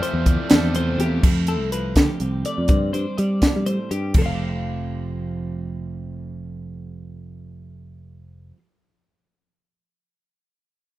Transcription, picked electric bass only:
0.14 0.36 E2 medium
0.51 0.96 E2 medium
0.98 1.21 E2 medium
1.23 1.60 F2 medium
1.60 1.93 C2 medium
1.96 2.07 D3 medium
2.20 2.42 C2 medium
2.58 2.69 F2 medium
2.69 2.91 G2 loud
2.94 3.05 G2 medium
3.19 3.40 G3 medium
3.56 3.77 G3 medium
3.91 4.13 G2 medium
4.15 8.51 F1 medium

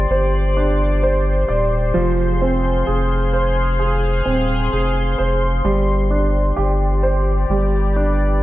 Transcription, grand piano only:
0.00 1.90 G3 medium
0.00 0.53 D4 medium
0.00 0.11 C5 medium
0.00 1.45 D5 medium
0.11 1.02 C5 medium
0.57 1.91 D4 medium
1.03 1.92 C5 medium
1.48 1.94 D5 medium
1.94 5.60 F3 medium
2.42 4.22 C4 medium
2.87 3.78 G#4 medium
3.33 5.14 C5 medium
3.79 4.71 G#4 medium
4.25 5.60 C4 medium
4.73 5.62 G#4 medium
5.18 5.63 C5 medium
5.65 7.45 G3 medium
6.11 7.45 D4 medium
6.57 7.46 G4 medium
7.03 7.48 C5 medium
7.50 8.43 G3 medium
7.96 8.43 D4 medium

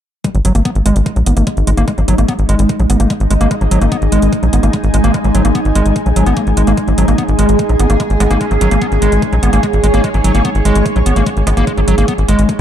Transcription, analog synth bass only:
0.35 0.41 G#1 medium
0.45 0.51 G#1 loud
0.55 0.61 G#1 medium
0.75 0.82 G#1 medium
0.86 0.92 G#1 loud
0.96 1.02 G#1 medium
1.16 1.23 A#1 medium
1.26 1.33 G#1 loud
1.37 1.43 G#1 medium
1.57 1.63 G#1 medium
1.67 1.74 G#1 loud
1.77 1.84 G#1 medium
1.98 2.04 G#1 medium
2.08 2.14 G#1 loud
2.18 2.25 G#1 medium
2.39 2.45 G#1 medium
2.49 2.55 G#1 loud
2.59 2.65 G#1 medium
2.80 2.86 A#1 medium
2.90 2.96 G#1 loud
3.00 3.06 G#1 medium
3.20 3.27 G#1 medium
3.31 3.37 G#1 loud
3.41 3.47 G#1 medium
3.61 3.68 G#1 medium
3.71 3.78 G#1 loud
3.82 3.88 G#1 medium
4.02 4.08 G#1 medium
4.12 4.19 G#1 loud
4.22 4.29 G#1 medium
4.43 4.49 A#1 medium
4.53 4.59 G#1 medium
4.63 4.70 G#1 medium
4.84 4.90 G#1 medium
4.94 5.00 G#1 loud
5.04 5.10 G#1 medium
5.24 5.31 G#1 medium
5.35 5.41 G#1 loud
5.45 5.51 G#1 medium
5.65 5.72 G#1 medium
5.75 5.82 G#1 loud
5.86 5.92 G#1 medium
6.06 6.12 A#1 medium
6.16 6.23 G#1 medium
6.26 6.33 G#1 medium
6.47 6.53 G#1 medium
6.57 6.63 G#1 loud
6.67 6.74 G#1 medium
6.88 6.94 G#1 medium
6.98 7.04 G#1 loud
7.08 7.15 G#1 medium
7.29 7.35 G#1 medium
7.39 7.45 G#1 loud
7.49 7.55 G#1 medium
7.69 7.76 A#1 medium
7.80 7.86 G#1 loud
7.90 7.96 G#1 medium
8.10 8.17 G#1 medium
8.20 8.27 G#1 loud
8.31 8.37 G#1 medium
8.51 8.57 G#1 medium
8.61 8.68 G#1 loud
8.71 8.78 G#1 medium
8.92 8.98 G#1 medium
9.02 9.08 G#1 loud
9.12 9.19 G#1 medium
9.33 9.39 A#1 medium
9.43 9.49 G#1 loud
9.53 9.59 G#1 medium
9.73 9.80 G#1 medium
9.84 9.90 G#1 loud
9.94 10.00 G#1 medium
10.14 10.21 G#1 medium
10.24 10.31 G#1 loud
10.35 10.41 G#1 medium
10.55 10.61 G#1 medium
10.65 10.72 G#1 loud
10.75 10.82 G#1 medium
10.96 11.02 A#1 medium
11.06 11.12 G#1 loud
11.16 11.23 G#1 medium
11.37 11.43 G#1 medium
11.47 11.53 G#1 loud
11.57 11.63 G#1 medium
11.78 11.84 G#1 medium
11.88 11.94 G#1 loud
11.98 12.04 G#1 medium
12.18 12.25 G#1 medium
12.29 12.35 G#1 loud
12.39 12.45 G#1 medium

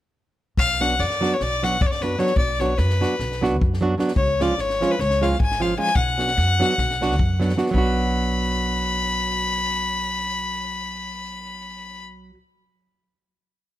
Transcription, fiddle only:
0.59 0.83 F5 loud
0.81 1.01 F#5 medium
1.00 1.35 D5 loud
1.34 1.44 C#5 medium
1.42 1.65 D5 medium
1.64 1.83 F#5 medium
1.82 1.88 D5 medium
1.86 1.92 C#5 medium
1.91 2.03 D5 medium
2.02 2.21 B4 medium
2.19 2.36 C#5 medium
2.38 2.61 D5 medium
2.60 2.80 C#5 medium
2.78 3.43 B4 medium
4.17 4.43 C#5 medium
4.41 4.62 D5 medium
4.60 4.93 C#5 medium
4.92 5.01 B4 medium
5.00 5.24 C#5 loud
5.22 5.40 F5 medium
5.41 5.63 G#5 medium
5.62 5.78 F5 medium
5.79 5.97 G#5 loud
5.95 7.57 F#5 loud
7.75 12.03 B5 medium

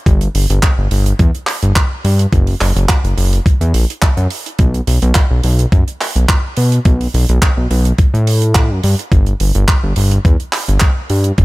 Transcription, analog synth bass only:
0.06 0.28 G1 loud
0.35 0.46 G1 medium
0.50 0.60 G1 loud
0.78 0.88 G1 medium
0.91 1.13 G1 loud
1.19 1.31 E2 medium
1.63 1.73 G1 medium
2.04 2.26 G2 medium
2.33 2.55 F#1 loud
2.61 2.72 F#1 loud
2.76 2.86 F#1 loud
3.04 3.14 F#1 medium
3.17 3.40 F#1 loud
3.61 3.73 E2 loud
3.74 3.85 A#1 medium
4.17 4.27 F#2 medium
4.59 4.81 B1 loud
4.87 4.99 B1 medium
5.02 5.12 B1 loud
5.31 5.41 B1 medium
5.44 5.66 B1 loud
5.72 5.84 F#2 medium
6.16 6.26 B1 medium
6.57 6.79 B2 medium
6.85 7.07 B1 loud
7.14 7.25 B1 loud
7.29 7.39 B1 loud
7.57 7.67 B1 medium
7.70 7.92 B1 medium
8.14 8.72 A2 loud
8.70 8.81 F#2 medium
8.84 8.95 G2 medium
9.12 9.34 G1 loud
9.40 9.52 G1 medium
9.55 9.65 G1 loud
9.83 9.94 G1 medium
9.97 10.19 G1 loud
10.25 10.36 E2 medium
10.68 10.79 G1 medium
11.10 11.32 G2 medium
11.38 11.44 F#1 loud

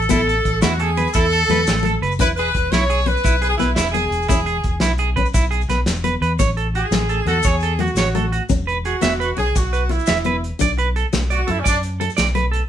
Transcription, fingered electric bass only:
0.11 0.39 A1 medium
0.46 0.60 A1 medium
0.63 1.05 E2 loud
1.15 1.43 E2 loud
1.49 1.63 E2 medium
1.68 1.96 A1 loud
2.02 2.20 F#1 medium
2.20 2.48 E1 loud
2.55 2.69 E1 medium
2.72 3.14 B1 loud
3.25 3.53 B1 loud
3.61 3.75 B1 medium
3.77 4.05 E1 loud
4.11 4.25 E1 medium
4.30 4.58 E1 loud
4.64 4.79 E1 medium
4.80 5.23 B1 loud
5.35 5.63 B1 loud
5.69 5.83 B1 medium
5.86 6.15 E1 loud
6.21 6.36 E2 loud
6.40 6.82 A1 loud
6.91 7.20 A1 medium
7.26 7.40 E2 medium
7.45 7.87 E2 medium
7.95 8.38 A1 loud
8.50 8.93 E1 loud
9.02 9.31 E1 medium
9.38 9.52 B1 medium
9.55 9.98 B1 medium
10.09 10.51 E1 loud
10.61 11.03 B1 loud
11.13 11.41 B1 medium
11.49 11.63 F#2 medium
11.66 12.08 F#2 medium
12.18 12.60 B1 loud

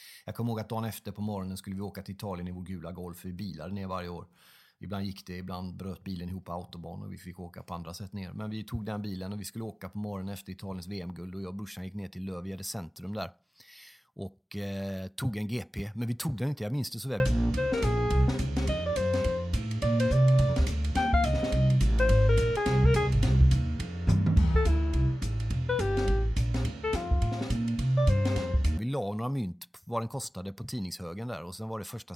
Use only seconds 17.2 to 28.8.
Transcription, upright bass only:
17.26 17.53 A#1 medium
17.54 17.70 C#2 medium
17.72 muted upright bass stroke soft
17.82 18.10 A#1 medium
18.10 18.27 C2 medium
18.28 muted upright bass stroke soft
18.39 18.67 C#2 medium
18.67 18.95 F2 medium
18.96 19.24 F#2 medium
19.25 19.52 F2 medium
19.53 19.81 A2 medium
19.82 20.09 A#2 medium
20.10 20.38 C3 medium
20.39 20.48 A2 medium
20.48 20.57 F2 medium
20.58 20.66 D2 medium
20.67 20.95 D2 medium
20.95 21.23 D#2 medium
21.24 21.40 C#2 medium
21.41 muted upright bass stroke soft
21.52 21.80 C2 medium
21.81 22.08 A1 medium
22.09 22.37 G#1 medium
22.37 22.54 A#1 medium
22.66 22.94 C2 medium
22.95 23.03 D2 medium
23.03 23.12 C2 medium
23.13 23.22 G#1 medium
23.23 23.50 C2 medium
23.52 23.79 D#2 loud
23.79 24.07 F2 medium
24.07 24.35 G2 medium
24.36 24.53 F2 medium
24.54 muted upright bass stroke soft
24.65 24.92 D2 medium
24.93 25.10 C2 medium
25.11 muted upright bass stroke soft
25.22 25.50 A1 medium
25.51 25.78 E1 medium
25.79 26.07 G1 medium
26.08 26.35 A1 medium
26.36 26.64 A#1 medium
26.64 26.92 D2 medium
26.93 27.21 F2 medium
27.22 27.49 A2 medium
27.50 27.78 A#2 medium
27.78 28.06 C3 medium
28.07 28.35 G2 medium
28.36 28.63 F2 medium
28.64 28.78 D#2 medium

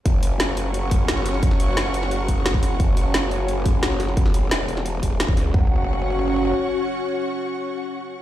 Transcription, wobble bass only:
0.06 1.41 F#1 loud
1.43 2.79 F#1 medium
2.80 4.16 F#1 loud
4.17 4.50 F#1 loud
4.51 5.01 E1 medium
5.03 5.36 E1 loud
5.37 5.53 C#2 loud
5.54 6.53 F#1 loud

